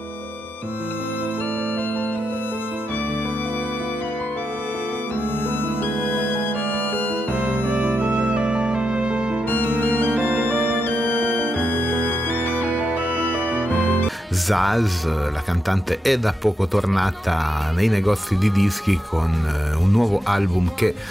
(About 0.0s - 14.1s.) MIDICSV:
0, 0, Header, 1, 5, 480
1, 0, Start_track
1, 0, Key_signature, 0, "minor"
1, 0, Tempo, 836820
1, 362, Tempo, 772201
1, 363, Time_signature, 3, 2, 24, 8
1, 842, Tempo, 742574
1, 2762, Tempo, 727273
1, 6122, Tempo, 695249
1, 7562, Tempo, 712589
1, 9271, End_track
2, 0, Start_track
2, 0, Title_t, "Violin"
2, 0, Program_c, 0, 40
2, 0, Note_on_c, 0, 86, 84
2, 354, Note_on_c, 0, 88, 111
2, 363, Note_off_c, 0, 86, 0
2, 841, Note_on_c, 0, 89, 104
2, 851, Note_off_c, 0, 88, 0
2, 1326, Note_on_c, 0, 88, 109
2, 1336, Note_off_c, 0, 89, 0
2, 1807, Note_off_c, 0, 88, 0
2, 1811, Note_on_c, 0, 86, 113
2, 2528, Note_on_c, 0, 83, 96
2, 2538, Note_off_c, 0, 86, 0
2, 2647, Note_on_c, 0, 84, 91
2, 2657, Note_off_c, 0, 83, 0
2, 2762, Note_on_c, 0, 86, 105
2, 2772, Note_off_c, 0, 84, 0
2, 3245, Note_on_c, 0, 88, 127
2, 3255, Note_off_c, 0, 86, 0
2, 3716, Note_on_c, 0, 92, 115
2, 3726, Note_off_c, 0, 88, 0
2, 4201, Note_off_c, 0, 92, 0
2, 4204, Note_on_c, 0, 89, 123
2, 4683, Note_on_c, 0, 88, 105
2, 4693, Note_off_c, 0, 89, 0
2, 5399, Note_off_c, 0, 88, 0
2, 6126, Note_on_c, 0, 89, 127
2, 6246, Note_on_c, 0, 88, 120
2, 6257, Note_off_c, 0, 89, 0
2, 6370, Note_on_c, 0, 89, 127
2, 6380, Note_off_c, 0, 88, 0
2, 6508, Note_on_c, 0, 91, 117
2, 6518, Note_off_c, 0, 89, 0
2, 6616, Note_off_c, 0, 91, 0
2, 6620, Note_on_c, 0, 93, 127
2, 7083, Note_on_c, 0, 91, 124
2, 7094, Note_off_c, 0, 93, 0
2, 7562, Note_off_c, 0, 91, 0
2, 7566, Note_on_c, 0, 92, 127
2, 8065, Note_on_c, 0, 93, 119
2, 8075, Note_off_c, 0, 92, 0
2, 8177, Note_on_c, 0, 86, 115
2, 8187, Note_off_c, 0, 93, 0
2, 8287, Note_on_c, 0, 80, 109
2, 8297, Note_off_c, 0, 86, 0
2, 8400, Note_on_c, 0, 81, 109
2, 8410, Note_off_c, 0, 80, 0
2, 8516, Note_on_c, 0, 83, 125
2, 8526, Note_off_c, 0, 81, 0
2, 8989, Note_off_c, 0, 83, 0
2, 8993, Note_on_c, 0, 84, 124
2, 9232, Note_on_c, 0, 86, 106
2, 9242, Note_off_c, 0, 84, 0
2, 9271, Note_off_c, 0, 86, 0
2, 9271, End_track
3, 0, Start_track
3, 0, Title_t, "Viola"
3, 0, Program_c, 1, 41
3, 0, Note_on_c, 1, 71, 63
3, 220, Note_off_c, 1, 71, 0
3, 357, Note_on_c, 1, 72, 82
3, 844, Note_on_c, 1, 74, 80
3, 854, Note_off_c, 1, 72, 0
3, 1086, Note_on_c, 1, 72, 72
3, 1095, Note_off_c, 1, 74, 0
3, 1336, Note_on_c, 1, 71, 74
3, 1346, Note_off_c, 1, 72, 0
3, 1564, Note_on_c, 1, 72, 80
3, 1574, Note_off_c, 1, 71, 0
3, 1807, Note_off_c, 1, 72, 0
3, 1810, Note_on_c, 1, 74, 82
3, 2036, Note_on_c, 1, 71, 85
3, 2046, Note_off_c, 1, 74, 0
3, 2752, Note_on_c, 1, 69, 88
3, 2762, Note_off_c, 1, 71, 0
3, 3235, Note_off_c, 1, 69, 0
3, 3239, Note_on_c, 1, 68, 80
3, 3479, Note_on_c, 1, 71, 94
3, 3489, Note_off_c, 1, 68, 0
3, 4202, Note_on_c, 1, 74, 91
3, 4212, Note_off_c, 1, 71, 0
3, 4447, Note_on_c, 1, 71, 94
3, 4457, Note_off_c, 1, 74, 0
3, 4688, Note_off_c, 1, 71, 0
3, 4695, Note_on_c, 1, 72, 93
3, 4923, Note_off_c, 1, 72, 0
3, 4927, Note_on_c, 1, 74, 95
3, 5158, Note_off_c, 1, 74, 0
3, 5165, Note_on_c, 1, 76, 106
3, 5397, Note_on_c, 1, 74, 97
3, 5407, Note_off_c, 1, 76, 0
3, 5645, Note_on_c, 1, 72, 100
3, 5655, Note_off_c, 1, 74, 0
3, 6118, Note_off_c, 1, 72, 0
3, 6122, Note_on_c, 1, 70, 109
3, 6608, Note_on_c, 1, 72, 106
3, 6618, Note_off_c, 1, 70, 0
3, 6839, Note_on_c, 1, 74, 97
3, 6849, Note_off_c, 1, 72, 0
3, 7078, Note_off_c, 1, 74, 0
3, 7085, Note_on_c, 1, 70, 102
3, 7556, Note_on_c, 1, 68, 103
3, 7566, Note_off_c, 1, 70, 0
3, 8036, Note_off_c, 1, 68, 0
3, 8040, Note_on_c, 1, 71, 102
3, 8516, Note_on_c, 1, 76, 97
3, 8526, Note_off_c, 1, 71, 0
3, 8772, Note_on_c, 1, 74, 101
3, 8782, Note_off_c, 1, 76, 0
3, 9003, Note_off_c, 1, 74, 0
3, 9007, Note_on_c, 1, 72, 93
3, 9248, Note_on_c, 1, 69, 82
3, 9258, Note_off_c, 1, 72, 0
3, 9271, Note_off_c, 1, 69, 0
3, 9271, End_track
4, 0, Start_track
4, 0, Title_t, "Grand piano"
4, 0, Program_c, 2, 0
4, 0, Control_c, 2, 64, 127
4, 0, Note_on_c, 2, 40, 59
4, 0, Note_on_c, 2, 64, 45
4, 0, Note_on_c, 2, 69, 41
4, 0, Note_on_c, 2, 71, 42
4, 0, Note_on_c, 2, 72, 39
4, 70, Note_off_c, 2, 64, 0
4, 122, Note_off_c, 2, 72, 0
4, 122, Note_on_c, 2, 72, 37
4, 198, Note_off_c, 2, 71, 0
4, 243, Note_on_c, 2, 71, 43
4, 246, Note_off_c, 2, 72, 0
4, 334, Note_off_c, 2, 40, 0
4, 358, Note_on_c, 2, 45, 75
4, 359, Note_off_c, 2, 71, 0
4, 374, Control_c, 2, 64, 0
4, 378, Note_off_c, 2, 69, 0
4, 459, Control_c, 2, 64, 127
4, 464, Note_on_c, 2, 52, 54
4, 590, Note_on_c, 2, 60, 58
4, 664, Note_off_c, 2, 52, 0
4, 716, Note_on_c, 2, 64, 56
4, 789, Note_off_c, 2, 60, 0
4, 825, Note_on_c, 2, 69, 61
4, 915, Note_off_c, 2, 64, 0
4, 952, Note_on_c, 2, 72, 59
4, 1033, Note_off_c, 2, 69, 0
4, 1078, Note_on_c, 2, 76, 61
4, 1156, Note_off_c, 2, 72, 0
4, 1199, Note_on_c, 2, 81, 57
4, 1278, Note_off_c, 2, 76, 0
4, 1321, Note_on_c, 2, 76, 64
4, 1398, Note_off_c, 2, 81, 0
4, 1436, Note_on_c, 2, 72, 56
4, 1518, Note_off_c, 2, 76, 0
4, 1561, Note_on_c, 2, 69, 60
4, 1635, Note_off_c, 2, 72, 0
4, 1688, Note_on_c, 2, 64, 59
4, 1758, Note_off_c, 2, 69, 0
4, 1782, Note_off_c, 2, 45, 0
4, 1801, Note_on_c, 2, 38, 82
4, 1809, Note_off_c, 2, 64, 0
4, 1823, Control_c, 2, 64, 0
4, 1911, Control_c, 2, 64, 127
4, 1926, Note_on_c, 2, 50, 52
4, 2036, Note_on_c, 2, 59, 62
4, 2118, Note_off_c, 2, 50, 0
4, 2166, Note_on_c, 2, 65, 60
4, 2232, Note_off_c, 2, 59, 0
4, 2284, Note_on_c, 2, 71, 66
4, 2356, Note_off_c, 2, 65, 0
4, 2394, Note_on_c, 2, 65, 62
4, 2475, Note_off_c, 2, 71, 0
4, 2528, Note_on_c, 2, 77, 69
4, 2591, Note_off_c, 2, 65, 0
4, 2645, Note_on_c, 2, 83, 66
4, 2717, Note_off_c, 2, 77, 0
4, 2755, Note_on_c, 2, 77, 67
4, 2837, Note_off_c, 2, 83, 0
4, 2888, Note_on_c, 2, 71, 63
4, 2952, Note_off_c, 2, 77, 0
4, 3005, Note_on_c, 2, 65, 62
4, 3078, Note_off_c, 2, 71, 0
4, 3126, Note_on_c, 2, 59, 59
4, 3196, Note_off_c, 2, 65, 0
4, 3213, Note_off_c, 2, 38, 0
4, 3245, Note_off_c, 2, 59, 0
4, 3246, Note_on_c, 2, 38, 83
4, 3255, Control_c, 2, 64, 0
4, 3365, Note_on_c, 2, 50, 60
4, 3376, Control_c, 2, 64, 127
4, 3475, Note_on_c, 2, 59, 68
4, 3553, Note_off_c, 2, 50, 0
4, 3591, Note_on_c, 2, 64, 69
4, 3668, Note_off_c, 2, 59, 0
4, 3712, Note_on_c, 2, 68, 70
4, 3785, Note_off_c, 2, 64, 0
4, 3824, Note_on_c, 2, 71, 71
4, 3906, Note_off_c, 2, 68, 0
4, 3940, Note_on_c, 2, 76, 70
4, 4024, Note_off_c, 2, 71, 0
4, 4068, Note_on_c, 2, 80, 68
4, 4144, Note_off_c, 2, 76, 0
4, 4194, Note_on_c, 2, 76, 72
4, 4270, Note_off_c, 2, 80, 0
4, 4316, Note_on_c, 2, 71, 72
4, 4394, Note_off_c, 2, 76, 0
4, 4444, Note_on_c, 2, 68, 71
4, 4515, Note_off_c, 2, 71, 0
4, 4560, Note_on_c, 2, 64, 69
4, 4639, Note_off_c, 2, 68, 0
4, 4663, Note_off_c, 2, 38, 0
4, 4679, Note_on_c, 2, 36, 92
4, 4684, Note_off_c, 2, 64, 0
4, 4700, Control_c, 2, 64, 0
4, 4805, Note_on_c, 2, 48, 66
4, 4812, Control_c, 2, 64, 127
4, 4925, Note_on_c, 2, 60, 72
4, 4996, Note_off_c, 2, 48, 0
4, 5040, Note_on_c, 2, 64, 68
4, 5114, Note_off_c, 2, 60, 0
4, 5163, Note_on_c, 2, 69, 80
4, 5231, Note_off_c, 2, 64, 0
4, 5277, Note_on_c, 2, 72, 78
4, 5353, Note_off_c, 2, 69, 0
4, 5394, Note_on_c, 2, 76, 82
4, 5471, Note_off_c, 2, 72, 0
4, 5519, Note_on_c, 2, 81, 77
4, 5591, Note_off_c, 2, 76, 0
4, 5639, Note_on_c, 2, 76, 80
4, 5714, Note_off_c, 2, 81, 0
4, 5765, Note_on_c, 2, 72, 78
4, 5834, Note_off_c, 2, 76, 0
4, 5884, Note_on_c, 2, 69, 77
4, 5957, Note_off_c, 2, 72, 0
4, 6012, Note_on_c, 2, 64, 79
4, 6076, Note_off_c, 2, 69, 0
4, 6092, Note_off_c, 2, 36, 0
4, 6128, Note_off_c, 2, 64, 0
4, 6130, Note_on_c, 2, 38, 98
4, 6134, Control_c, 2, 64, 0
4, 6254, Note_on_c, 2, 50, 70
4, 6255, Control_c, 2, 64, 127
4, 6366, Note_on_c, 2, 58, 77
4, 6447, Note_off_c, 2, 50, 0
4, 6499, Note_on_c, 2, 62, 74
4, 6561, Note_off_c, 2, 58, 0
4, 6614, Note_on_c, 2, 65, 78
4, 6686, Note_off_c, 2, 62, 0
4, 6745, Note_on_c, 2, 70, 83
4, 6802, Note_off_c, 2, 65, 0
4, 6849, Note_on_c, 2, 74, 86
4, 6925, Note_off_c, 2, 70, 0
4, 6967, Note_on_c, 2, 77, 80
4, 7035, Note_off_c, 2, 74, 0
4, 7092, Note_on_c, 2, 74, 78
4, 7154, Note_off_c, 2, 77, 0
4, 7206, Note_on_c, 2, 70, 74
4, 7277, Note_off_c, 2, 74, 0
4, 7333, Note_on_c, 2, 65, 75
4, 7396, Note_off_c, 2, 70, 0
4, 7451, Note_on_c, 2, 62, 78
4, 7521, Note_off_c, 2, 65, 0
4, 7539, Note_off_c, 2, 38, 0
4, 7565, Note_on_c, 2, 40, 96
4, 7568, Note_off_c, 2, 62, 0
4, 7575, Control_c, 2, 64, 0
4, 7668, Control_c, 2, 64, 127
4, 7687, Note_on_c, 2, 47, 72
4, 7812, Note_on_c, 2, 59, 77
4, 7878, Note_off_c, 2, 47, 0
4, 7930, Note_on_c, 2, 47, 74
4, 8001, Note_off_c, 2, 59, 0
4, 8041, Note_on_c, 2, 64, 78
4, 8121, Note_off_c, 2, 47, 0
4, 8162, Note_on_c, 2, 71, 76
4, 8236, Note_off_c, 2, 64, 0
4, 8284, Note_on_c, 2, 64, 84
4, 8356, Note_off_c, 2, 71, 0
4, 8408, Note_on_c, 2, 76, 77
4, 8476, Note_off_c, 2, 64, 0
4, 8530, Note_on_c, 2, 71, 77
4, 8598, Note_off_c, 2, 76, 0
4, 8655, Note_on_c, 2, 64, 74
4, 8719, Note_off_c, 2, 71, 0
4, 8771, Note_on_c, 2, 59, 75
4, 8841, Note_off_c, 2, 64, 0
4, 8886, Note_on_c, 2, 47, 71
4, 8959, Note_off_c, 2, 59, 0
4, 8978, Note_off_c, 2, 40, 0
4, 9005, Note_off_c, 2, 47, 0
4, 9014, Note_on_c, 2, 41, 91
4, 9017, Control_c, 2, 64, 0
4, 9124, Control_c, 2, 64, 127
4, 9125, Note_on_c, 2, 48, 63
4, 9246, Note_on_c, 2, 57, 70
4, 9271, Note_off_c, 2, 41, 0
4, 9271, Note_off_c, 2, 48, 0
4, 9271, Note_off_c, 2, 57, 0
4, 9271, End_track
5, 0, Start_track
5, 0, Title_t, "Cello"
5, 0, Program_c, 3, 42
5, 0, Note_on_c, 3, 56, 71
5, 104, Note_off_c, 3, 56, 0
5, 356, Note_on_c, 3, 57, 70
5, 1781, Note_off_c, 3, 57, 0
5, 1809, Note_on_c, 3, 59, 72
5, 3216, Note_off_c, 3, 59, 0
5, 3242, Note_on_c, 3, 56, 84
5, 4661, Note_off_c, 3, 56, 0
5, 4693, Note_on_c, 3, 57, 87
5, 6099, Note_off_c, 3, 57, 0
5, 6124, Note_on_c, 3, 58, 97
5, 7557, Note_on_c, 3, 59, 92
5, 7568, Note_off_c, 3, 58, 0
5, 8997, Note_off_c, 3, 59, 0
5, 9001, Note_on_c, 3, 57, 93
5, 9271, Note_off_c, 3, 57, 0
5, 9271, End_track
0, 0, End_of_file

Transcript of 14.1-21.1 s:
Zaz, la cantante è da poco tornata nei negozi di dischi con eh, un nuovo album che